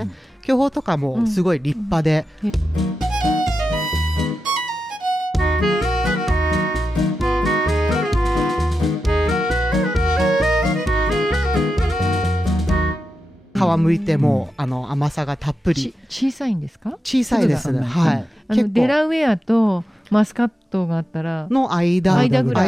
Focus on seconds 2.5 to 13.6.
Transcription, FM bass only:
\new Staff \with { instrumentName = "FM bass" } { \clef bass \time 2/4 \key ees \minor \tempo 4 = 130 ees,4 bes,,4 | aes,,4 ees,4 | r2 | ees,4 bes,,4 |
ees,4 bes,,4 | aes,,4 ees,4 | aes,,4 ees,4 | ees,4 bes,,4 |
ees,4 bes,,4 | aes,,4 des,4 | ees,8 ges,8 f,8 ees,8 | ees,8 r4. | }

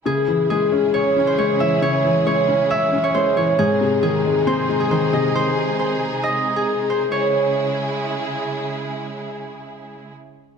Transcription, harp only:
\new Staff \with { instrumentName = "Harp" } { \time 4/4 \key cis \minor \tempo 4 = 136 gis'4 gis'4 cis''8. bis'16 cis''8 e''8 | cis''4 cis''4 e''8. cis''16 bis'8 cis''8 | gis'4 gis'4 bis'8. gis'16 bis'8 dis''8 | bis'4 bis'4 dis''8. gis'8. bis'8 |
cis''2. r4 | r1 | }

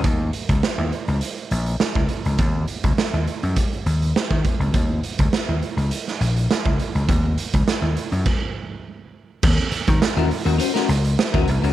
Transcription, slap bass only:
\new Staff \with { instrumentName = "Slap bass" } { \clef bass \time 4/4 \key ees \dorian \tempo 4 = 102 ees,8 r16 des,16 r16 ees,16 r16 des,16 r8 bes,,8 r16 des,16 r16 des,16 | ees,8 r16 des,16 r16 ees,16 r16 ges,16 r8 ees,8 r16 ees16 r16 des,16 | ees,8 r16 des,16 r16 ees,16 r16 des,16 r8 bes,,8 r16 des,16 r16 des,16 | ees,8 r16 des,16 r16 ees,16 r16 ges,16 r2 |
ees,16 r8 ees16 r16 ees,16 r16 ees,16 r8 des,8 r16 ees,16 c,16 des,16 | }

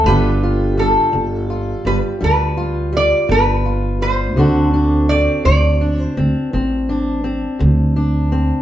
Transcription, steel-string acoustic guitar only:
\new Staff \with { instrumentName = "Steel-string acoustic guitar" } { \time 12/8 \key d \mixolydian \tempo 4. = 56 << { <d g f' g'>8 f'8 g4 f'8 g8 g8 f'8 g4 f'8 g8 | <d c' d' fis'>8 d'8 c'4 d'8 c'8 c'8 d'8 c'4 d'8 c'8 | } \\ { g,4 r8 d4 r8 g,4 r8 d4 r8 | d,4 r8 d4 r8 d,4 r8 d4 r8 | } >> }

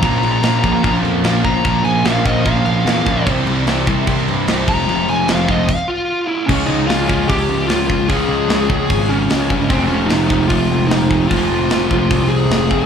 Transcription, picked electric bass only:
\new Staff \with { instrumentName = "Picked electric bass" } { \clef bass \time 4/4 \key f \minor \tempo 4 = 149 bes,,8 bes,,8 bes,,8 bes,,8 bes,,8 f,8 bes,,8 bes,,8 | bes,,8 bes,,8 bes,,8 bes,,8 bes,,8 bes,,8 e,8 bes,,8 | c,8 c,8 c,8 c,8 c,8 g,8 c,8 f,,8 | f,,8 f,,8 f,,8 f,,8 r2 |
\key des \lydian des,8 des,8 des,8 des,8 des,8 des,8 des,4 | des,8 des,8 des,8 des,8 aes,,4 des,8 g,8 | f,,8 f,,8 f,,8 f,,8 f,,8 f,,8 f,,4 | f,,8 f,,8 f,,8 f,,8 c,4 f,,8 f,,8 | }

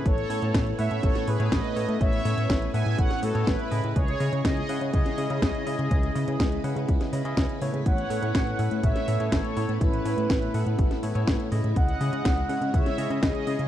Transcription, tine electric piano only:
\new Staff \with { instrumentName = "Tine electric piano" } { \time 4/4 \key a \lydian \tempo 4 = 123 <a, b e' a' cis''>8 <a, b e' a' cis''>4 <a, b e' a' fis''>4 <a, b e' a' cis''>16 <a, b e' a' cis''>8. <a, b e' a' cis''>8~ | <a, b e' a' cis''>8 <a, b e' a' cis''>4 <a, b e' a' fis''>4 <a, b e' a' cis''>16 <a, b e' a' cis''>8. <cis cis' e' gis' dis''>8~ | <cis cis' e' gis' dis''>8 <cis cis' e' gis' dis''>4 <cis cis' e' gis' fis''>4 <cis cis' e' gis' dis''>16 <cis cis' e' gis' dis''>8. <cis cis' e' gis' dis''>8~ | <cis cis' e' gis' dis''>8 <cis cis' e' gis' dis''>4 <cis cis' e' gis' fis''>4 <cis cis' e' gis' dis''>16 <cis cis' e' gis' dis''>8. <a, b e' a' cis''>8~ |
<a, b e' a' cis''>8 <a, b e' a' cis''>4 <a, b e' a' fis''>4 <a, b e' a' cis''>16 <a, b e' a' cis''>8. <a, b e' a' cis''>8~ | <a, b e' a' cis''>8 <a, b e' a' cis''>4 <a, b e' a' fis''>4 <a, b e' a' cis''>16 <a, b e' a' cis''>8. <cis cis' e' gis' dis''>8~ | <cis cis' e' gis' dis''>8 <cis cis' e' gis' dis''>4 <cis cis' e' gis' fis''>4 <cis cis' e' gis' dis''>16 <cis cis' e' gis' dis''>8. <cis cis' e' gis' dis''>8 | }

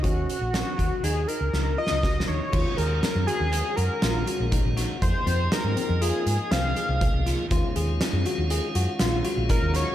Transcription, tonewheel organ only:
\new Staff \with { instrumentName = "Tonewheel organ" } { \time 5/4 \key ees \minor \tempo 4 = 121 r1 r4 | <ees aes des' ges'>1~ <ees aes des' ges'>4 | <f bes ees' aes'>1~ <f bes ees' aes'>4 | <ees aes des' f'>1~ <ees aes des' f'>4 | }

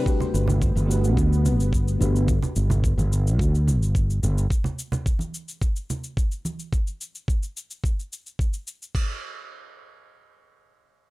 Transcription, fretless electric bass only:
\new Staff \with { instrumentName = "Fretless electric bass" } { \clef bass \time 4/4 \key c \lydian \tempo 4 = 108 r8 g,,8. g,,8. d,8. g,,8. g,,8~ | g,,16 r16 g,,8. g,,8. d,8. g,,8. g,,8 | r1 | r1 |
r1 | }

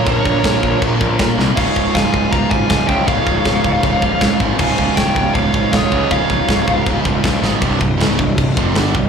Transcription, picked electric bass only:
\new Staff \with { instrumentName = "Picked electric bass" } { \clef bass \time 4/4 \tempo 4 = 159 bes,,8 bes,,8 bes,,8 bes,,8 bes,,8 bes,,8 bes,8 c,8 | des,,8 des,,8 des,,8 des,,8 des,,8 aes,,8 des,,8 des,8 | des,,8 des,,8 des,,8 des,,8 des,,8 des,,8 des,8 aes,,8 | des,,8 des,,8 des,,8 des,,8 des,,8 aes,,8 des,,8 des,8 |
des,,8 des,,8 des,,8 des,,8 des,,8 des,,8 des,8 aes,,8 | c,,8 c,,8 des,,8 c,,8 c,,8 f,,8 g,,8 c,,8 | }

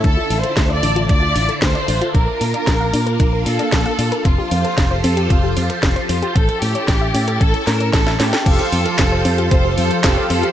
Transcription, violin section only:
\new Staff \with { instrumentName = "Violin section" } { \time 4/4 \key f \major \tempo 4 = 114 \tuplet 3/2 { a'4 c''8~ c''8 d''4 } d''4 c''4 | bes'2~ bes'8 a'4. | f'4. a'8 f'4 r8 f'8 | a'8 g'4. a'8 bes'8 <e' a'>8 <e' g'>8 |
<f' a'>2 <a' c''>8 <f' a'>8 <f' a'>8 <f' a'>8 | }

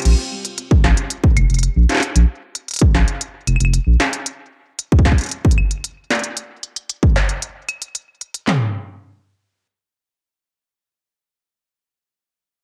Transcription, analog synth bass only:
\new Staff \with { instrumentName = "Analog synth bass" } { \clef bass \time 4/4 \key c \mixolydian \tempo 4 = 114 bes,,16 r4 r16 bes,,16 r8. f,,16 f,,16 r16 bes,,16 r8 | bes,,16 r4 r16 bes,,16 r8. f,,16 f,,16 r16 bes,,16 r8 | r1 | r1 |
r1 | r1 | }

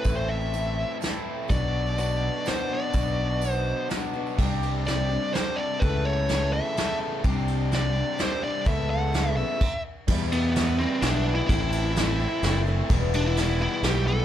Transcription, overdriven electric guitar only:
\new Staff \with { instrumentName = "Overdriven electric guitar" } { \time 3/4 \key e \minor \tempo 4 = 126 <a, e a c' e'>2 <a, e a c' e'>4 | <b, fis b d' fis'>2 <b, fis b d' fis'>4 | <b, fis b d' fis'>2 <b, fis b d' fis'>4 | <c g c' d' g'>2 <c g c' d' g'>4 |
<cis e a e' a'>2 <cis e a e' a'>4 | <c g c' d' g'>2 <c g c' d' g'>4 | <cis e a e' a'>2 r4 | <e, b, e g b e'>8 <e g b e'>8 <e g b e'>8 <e, b, e g b e'>8 <e g b e'>8 <e, b, e g b e'>8 |
<a, e a c' e'>8 <a c' e'>8 <e a c' e'>8 <a, e a c' e'>8 <e a c' e'>8 <a, e a c' e'>8 | <e, b, e g b e'>8 <e g b e'>8 <e g b e'>8 <e, b, e g b e'>8 <e g b e'>8 <e, b, e g b e'>8 | }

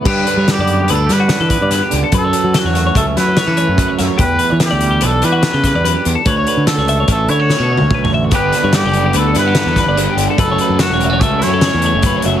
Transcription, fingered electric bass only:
\new Staff \with { instrumentName = "Fingered electric bass" } { \clef bass \time 5/4 \key g \lydian \tempo 4 = 145 g,8 r16 g8 fis,8. d,8 g8. e8 g,8 r16 cis,16 r16 | fis,8 r16 fis8 e,8. cis,8 fis8. e8 fis,8 r16 fis,16 r16 | e,8 r16 e8 d,8. b,,8 e8. cis8 e,8 r16 e,16 r16 | d,8 r16 d8 cis,8. a,,8 d8. b,8 d,16 b,,8 a,,8 |
g,,8 r16 g,8 fis,,8. d,8 g,8. e,8 g,,8 r16 g,,16 r16 | fis,,8 r16 fis,8 e,,8. cis,8 fis,8. e,8 fis,,8 r16 fis,,16 r16 | }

